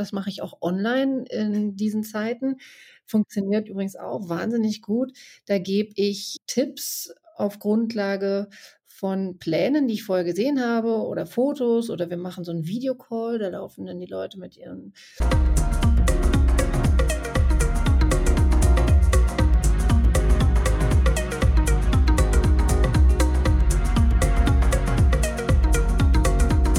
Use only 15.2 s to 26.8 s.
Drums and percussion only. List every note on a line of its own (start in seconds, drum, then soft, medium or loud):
15.22 djembe slap medium
15.22 shaker soft
15.31 kick loud
15.31 cross-stick loud
15.31 mid tom medium
15.31 djembe tone medium
15.31 shaker medium
15.46 muted conga soft
15.57 open hi-hat loud
15.57 djembe slap medium
15.57 high conga loud
15.57 shaker loud
15.72 muted conga soft
15.72 djembe tone medium
15.72 shaker soft
15.82 kick loud
15.82 shaker medium
15.97 muted conga soft
15.97 low conga loud
16.08 cross-stick loud
16.08 open hi-hat medium
16.08 high conga loud
16.08 shaker loud
16.23 djembe slap medium
16.23 muted conga soft
16.23 djembe bass medium
16.23 shaker soft
16.33 kick loud
16.33 mid tom medium
16.33 high conga medium
16.33 low conga loud
16.33 shaker medium
16.48 djembe slap loud
16.48 shaker soft
16.58 cross-stick loud
16.58 open hi-hat loud
16.58 muted conga soft
16.58 low conga medium
16.58 shaker medium
16.74 mid tom medium
16.74 djembe slap medium
16.74 shaker soft
16.83 kick loud
16.83 muted conga soft
16.83 djembe tone medium
16.83 low conga loud
16.83 shaker medium
16.99 cross-stick loud
16.99 high conga loud
16.99 shaker soft
17.09 open hi-hat medium
17.09 muted conga medium
17.09 shaker loud
17.24 shaker soft
17.35 kick loud
17.35 cross-stick loud
17.35 mid tom medium
17.35 djembe tone medium
17.35 shaker medium
17.50 muted conga medium
17.50 shaker soft
17.60 open hi-hat medium
17.60 djembe slap medium
17.60 high conga loud
17.60 shaker medium
17.75 muted conga soft
17.75 djembe tone medium
17.75 shaker soft
17.86 kick loud
17.86 shaker medium
18.01 muted conga medium
18.01 low conga loud
18.11 cross-stick loud
18.11 open hi-hat medium
18.11 high conga loud
18.11 shaker medium
18.26 open hi-hat medium
18.26 muted conga soft
18.26 djembe slap medium
18.26 djembe bass medium
18.26 shaker soft
18.37 kick loud
18.37 shaker medium
18.51 djembe slap loud
18.51 djembe bass medium
18.51 shaker soft
18.62 kick medium
18.62 open hi-hat medium
18.62 muted conga soft
18.62 shaker medium
18.77 cross-stick medium
18.77 mid tom medium
18.77 djembe tone medium
18.77 shaker soft
18.87 kick loud
18.87 muted conga soft
18.87 shaker medium
19.02 shaker soft
19.12 cross-stick loud
19.12 open hi-hat medium
19.12 muted conga medium
19.12 shaker loud
19.28 djembe slap medium
19.28 shaker soft
19.38 kick loud
19.38 cross-stick medium
19.38 mid tom medium
19.38 djembe tone medium
19.38 shaker soft
19.54 muted conga soft
19.63 open hi-hat medium
19.63 djembe slap medium
19.63 high conga medium
19.63 shaker medium
19.79 muted conga soft
19.79 djembe tone medium
19.79 shaker soft
19.89 kick loud
19.89 shaker medium
20.04 muted conga medium
20.04 low conga loud
20.15 cross-stick medium
20.15 open hi-hat medium
20.15 high conga medium
20.15 shaker medium
20.30 djembe slap medium
20.30 muted conga soft
20.30 djembe bass medium
20.30 shaker soft
20.40 kick loud
20.40 mid tom medium
20.40 high conga medium
20.40 low conga medium
20.40 shaker medium
20.56 djembe slap loud
20.56 shaker soft
20.66 cross-stick loud
20.66 open hi-hat medium
20.66 muted conga soft
20.66 low conga medium
20.66 shaker loud
20.80 mid tom medium
20.80 djembe slap medium
20.80 shaker soft
20.91 kick loud
20.91 muted conga soft
20.91 djembe tone medium
20.91 low conga loud
20.91 shaker medium
21.06 cross-stick medium
21.06 high conga loud
21.06 shaker soft
21.16 open hi-hat medium
21.16 muted conga medium
21.16 shaker loud
21.31 shaker soft
21.41 kick loud
21.41 cross-stick medium
21.41 mid tom medium
21.41 djembe tone medium
21.41 shaker soft
21.57 muted conga medium
21.67 open hi-hat medium
21.67 djembe slap medium
21.67 high conga medium
21.67 shaker loud
21.82 muted conga soft
21.82 djembe tone medium
21.82 shaker soft
21.93 kick loud
21.93 shaker soft
22.07 muted conga medium
22.07 low conga loud
22.18 cross-stick medium
22.18 open hi-hat medium
22.18 high conga medium
22.18 shaker medium
22.33 open hi-hat soft
22.33 muted conga soft
22.33 djembe slap medium
22.33 djembe bass loud
22.33 shaker soft
22.44 kick loud
22.44 shaker medium
22.59 djembe slap medium
22.59 djembe bass medium
22.59 shaker soft
22.69 kick medium
22.69 open hi-hat medium
22.69 muted conga medium
22.69 shaker loud
22.83 cross-stick medium
22.83 mid tom medium
22.83 djembe tone medium
22.83 shaker soft
22.94 kick loud
22.94 shaker soft
23.10 shaker soft
23.20 cross-stick medium
23.20 open hi-hat medium
23.20 muted conga medium
23.20 shaker medium
23.34 djembe slap medium
23.34 shaker soft
23.45 kick loud
23.45 cross-stick medium
23.45 mid tom medium
23.45 djembe tone medium
23.45 shaker medium
23.60 muted conga medium
23.70 open hi-hat medium
23.70 djembe slap medium
23.70 high conga medium
23.70 shaker medium
23.85 muted conga soft
23.85 djembe tone medium
23.85 shaker soft
23.96 kick loud
23.96 shaker medium
24.10 muted conga soft
24.10 low conga loud
24.22 cross-stick medium
24.22 open hi-hat medium
24.22 high conga loud
24.22 shaker medium
24.36 muted conga soft
24.36 djembe slap medium
24.36 djembe bass medium
24.36 shaker soft
24.46 kick loud
24.46 mid tom medium
24.46 high conga medium
24.46 low conga loud
24.46 shaker medium
24.62 djembe slap loud
24.62 shaker soft
24.72 cross-stick medium
24.72 open hi-hat medium
24.72 muted conga medium
24.72 low conga medium
24.72 shaker loud
24.87 mid tom medium
24.87 djembe slap medium
24.87 shaker soft
24.98 kick loud
24.98 muted conga soft
24.98 djembe tone medium
24.98 low conga loud
24.98 shaker soft
25.13 cross-stick medium
25.13 high conga loud
25.13 shaker soft
25.23 open hi-hat medium
25.23 muted conga medium
25.23 shaker medium
25.37 shaker soft
25.49 kick loud
25.49 cross-stick medium
25.49 mid tom medium
25.49 djembe tone medium
25.49 shaker soft
25.63 muted conga medium
25.73 open hi-hat loud
25.73 djembe slap medium
25.73 high conga medium
25.73 shaker medium
25.89 muted conga soft
25.89 djembe tone medium
25.89 shaker soft
25.99 kick loud
25.99 shaker soft
26.14 muted conga medium
26.14 low conga loud
26.14 shaker soft
26.25 cross-stick loud
26.25 open hi-hat loud
26.25 high conga medium
26.25 shaker medium
26.39 open hi-hat medium
26.39 muted conga soft
26.39 djembe slap medium
26.39 djembe bass loud
26.39 shaker soft
26.50 kick loud
26.50 shaker medium
26.65 djembe slap loud
26.65 djembe bass medium
26.65 shaker soft
26.75 high conga medium
26.75 shaker medium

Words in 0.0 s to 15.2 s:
Das mache ich auch online in diesen Zeiten. Funktioniert übrigens auch wahnsinnig gut. Da gebe ich Tipps auf Grundlage von Plänen, die ich vorher gesehen habe oder Fotos oder wir machen so einen Videocall, da laufen dann die Leute mit ihren